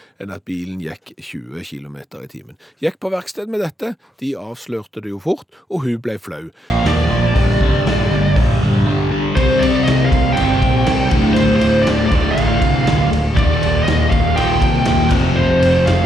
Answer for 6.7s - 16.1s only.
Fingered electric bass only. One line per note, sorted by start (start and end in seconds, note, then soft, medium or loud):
6.84 7.07 D#2 loud
7.09 7.32 A#1 loud
7.36 7.58 A#1 loud
7.61 7.83 C2 loud
7.86 8.08 A#1 medium
8.11 8.33 G1 medium
8.37 8.58 A#1 medium
8.61 8.83 A#1 medium
9.37 9.58 C2 loud
9.62 9.83 C2 medium
9.87 10.08 C2 medium
10.12 10.33 C2 loud
10.38 10.58 G1 loud
10.62 10.83 A#1 loud
10.88 11.08 C2 loud
11.12 11.33 D1 medium
11.38 11.59 D1 loud
11.62 11.83 D1 medium
11.88 12.09 D1 medium
12.12 12.33 D1 medium
12.37 12.58 A1 medium
12.62 12.83 C2 loud
12.87 13.08 D1 loud
13.11 13.37 D1 loud
13.37 13.58 D#1 loud
13.61 13.83 D#1 medium
13.86 14.08 D#1 medium
14.12 14.33 D#1 medium
14.37 14.58 A#1 medium
14.62 14.83 C2 loud
14.87 15.11 D#1 loud
15.11 15.33 F1 loud
15.38 15.59 F1 loud
15.63 15.84 F1 medium
15.88 16.05 F1 medium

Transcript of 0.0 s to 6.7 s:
enn at bilen gikk 20 km i timen. Gikk på verksted med dette, de avslørte det jo fort, og hun ble flau.